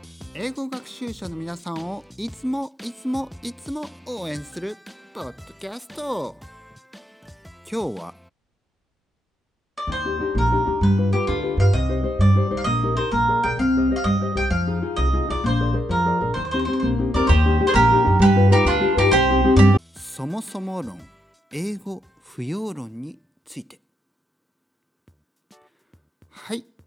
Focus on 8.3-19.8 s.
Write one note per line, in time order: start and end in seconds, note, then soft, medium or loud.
9.78 9.91 D5 medium
9.87 10.18 D#2 medium
9.87 10.20 D#3 medium
9.92 10.34 C5 medium
10.05 10.18 D4 soft
10.05 10.19 D#4 soft
10.05 10.20 G4 soft
10.19 10.45 D4 soft
10.19 10.46 D#4 soft
10.19 10.46 G4 soft
10.35 10.56 A#1 medium
10.35 10.66 A#3 medium
10.35 10.80 A#4 medium
10.52 10.65 D4 soft
10.52 10.65 D#4 soft
10.52 10.66 G4 soft
10.66 10.76 D2 medium
10.66 10.78 D4 soft
10.66 10.79 D#4 soft
10.66 10.79 G4 soft
10.81 11.11 G2 medium
10.81 11.12 G3 medium
10.81 11.15 B4 medium
10.98 11.13 F4 soft
10.98 11.12 G4 soft
10.98 11.13 B4 soft
11.13 11.38 F4 soft
11.13 11.26 G4 medium
11.13 11.38 G4 soft
11.13 11.39 B4 soft
11.27 11.48 D2 medium
11.27 11.58 D3 medium
11.27 11.56 F4 medium
11.43 11.58 F4 soft
11.43 11.59 G4 soft
11.43 11.58 B4 soft
11.57 11.67 G2 medium
11.57 11.71 F4 soft
11.57 11.71 G4 soft
11.57 11.71 B4 soft
11.57 11.73 F5 medium
11.73 12.03 C2 medium
11.73 12.04 C3 medium
11.73 12.20 D#5 medium
11.89 12.02 D#4 soft
11.89 12.02 G4 soft
11.89 12.02 C5 soft
12.03 12.29 D#4 soft
12.03 12.29 G4 soft
12.03 12.29 C5 soft
12.19 12.40 G2 medium
12.19 12.50 G3 medium
12.19 12.57 D5 medium
12.35 12.49 D#4 soft
12.35 12.49 G4 soft
12.35 12.49 C5 soft
12.50 12.61 C2 medium
12.50 12.63 D#4 soft
12.50 12.62 G4 soft
12.50 12.63 C5 soft
12.57 12.65 F5 medium
12.64 12.96 A#1 medium
12.64 12.97 A#3 medium
12.64 12.94 D#5 medium
12.83 12.95 D#4 soft
12.83 12.96 G4 soft
12.83 12.97 A#4 soft
12.97 13.09 D#4 soft
12.97 13.09 G4 soft
12.97 13.10 A#4 soft
12.97 13.11 C5 medium
13.11 13.33 A#1 medium
13.11 13.43 A#3 medium
13.11 13.45 A#4 medium
13.28 13.42 G#4 soft
13.28 13.43 A#4 soft
13.28 13.43 D5 soft
13.43 13.54 B1 medium
13.43 13.56 G#4 soft
13.43 13.56 A#4 soft
13.43 13.56 D5 soft
13.43 13.59 G5 medium
13.58 13.88 C2 medium
13.58 13.90 C4 medium
13.58 13.95 F5 medium
13.76 13.90 G4 soft
13.76 13.90 C5 soft
13.76 13.90 D#5 soft
13.91 14.16 G4 soft
13.91 14.16 C5 soft
13.91 14.16 D#5 soft
13.96 14.04 F5 medium
14.04 14.25 G2 medium
14.04 14.36 G3 medium
14.04 14.34 D#5 medium
14.21 14.34 G4 soft
14.21 14.34 C5 soft
14.21 14.35 D#5 soft
14.35 14.45 C2 medium
14.35 14.48 G4 soft
14.35 14.48 C5 soft
14.35 14.48 D#5 soft
14.35 14.50 G5 medium
14.50 14.81 F2 medium
14.50 14.81 F3 medium
14.50 14.98 F5 medium
14.67 14.81 D#4 soft
14.67 14.81 F4 soft
14.67 14.82 G#4 soft
14.82 15.08 D#4 soft
14.82 15.07 F4 soft
14.82 15.08 G#4 soft
14.96 15.18 C2 medium
14.96 15.27 C3 medium
14.96 15.29 D#5 medium
15.13 15.27 D#4 soft
15.13 15.28 F4 soft
15.13 15.28 G#4 soft
15.28 15.39 C2 medium
15.28 15.40 D#4 soft
15.28 15.41 F4 soft
15.28 15.41 G#4 soft
15.28 15.43 D5 medium
15.44 15.74 A#1 medium
15.44 15.74 A#3 medium
15.44 15.74 C5 medium
15.60 15.72 G#4 soft
15.60 15.73 A#4 soft
15.60 15.73 D5 soft
15.73 15.99 G#4 soft
15.73 15.99 A#4 soft
15.73 16.00 D5 soft
15.89 16.10 F2 medium
15.89 16.20 F3 medium
15.89 16.33 A#4 medium
16.05 16.20 G#4 soft
16.05 16.20 A#4 soft
16.05 16.21 D5 soft
16.21 16.30 A#1 medium
16.21 16.33 G#4 soft
16.21 16.33 A#4 soft
16.21 16.33 D5 soft
16.34 16.66 D#2 medium
16.34 16.66 D#3 medium
16.34 16.42 C5 medium
16.45 16.50 C5 soft
16.51 16.67 C4 soft
16.51 16.66 D#4 soft
16.51 16.67 G4 soft
16.51 16.58 C5 medium
16.59 16.64 C5 medium
16.65 16.93 C4 soft
16.65 16.93 D#4 soft
16.65 16.93 G4 soft
16.65 16.72 C5 medium
16.73 16.79 C5 soft
16.80 17.03 A#1 medium
16.80 17.13 A#3 medium
16.80 16.88 C5 medium
16.99 17.13 C4 soft
16.99 17.13 D#4 soft
16.99 17.14 G4 soft
17.14 17.23 D#2 medium
17.14 17.26 C4 soft
17.14 17.26 D#4 soft
17.14 17.26 G4 soft
17.14 17.28 A#4 medium
17.14 17.27 D5 medium
17.27 17.59 D#2 loud
17.27 17.59 D#3 medium
17.27 17.65 G4 medium
17.27 17.64 C5 medium
17.45 17.59 D4 soft
17.45 17.59 D#4 soft
17.45 17.59 G4 soft
17.60 17.85 D4 soft
17.60 17.85 D#4 soft
17.60 17.85 G4 medium
17.67 17.74 G#4 medium
17.67 17.73 C5 medium
17.74 17.95 A#1 medium
17.74 18.05 A#3 medium
17.74 18.18 G4 medium
17.74 18.17 A#4 medium
17.91 18.03 D4 soft
17.91 18.04 D#4 soft
17.91 18.04 G4 medium
18.04 18.16 F#2 medium
18.04 18.16 D4 soft
18.04 18.17 D#4 soft
18.04 18.17 G4 medium
18.19 18.49 G2 loud
18.19 18.50 G3 medium
18.19 18.50 G4 medium
18.19 18.50 B4 medium
18.36 18.49 F4 soft
18.36 18.49 G4 soft
18.36 18.50 B4 medium
18.51 18.65 D#4 medium
18.51 18.75 F4 medium
18.51 18.75 G4 soft
18.51 18.67 G4 medium
18.51 18.76 B4 medium
18.65 18.85 D2 medium
18.65 18.96 D3 medium
18.65 18.95 D4 medium
18.65 18.95 F4 medium
18.80 18.96 F4 medium
18.80 18.96 G4 soft
18.80 18.96 B4 medium
18.97 19.06 G2 medium
18.97 19.11 D#4 medium
18.97 19.08 F4 soft
18.97 19.09 G4 soft
18.97 19.11 G4 medium
18.97 19.08 B4 medium
19.11 19.41 C2 loud
19.11 19.42 C3 medium
19.11 19.54 G4 medium
19.11 19.54 C5 loud
19.30 19.43 C4 soft
19.30 19.43 D#4 soft
19.30 19.44 G4 medium
19.44 19.68 C4 medium
19.44 19.68 D#4 soft
19.44 19.69 G4 medium
19.56 19.77 G2 loud
19.56 19.77 G3 medium
19.56 19.77 G4 medium
19.56 19.77 D5 medium
19.73 19.77 C4 soft
19.73 19.77 D#4 soft
19.73 19.77 G4 medium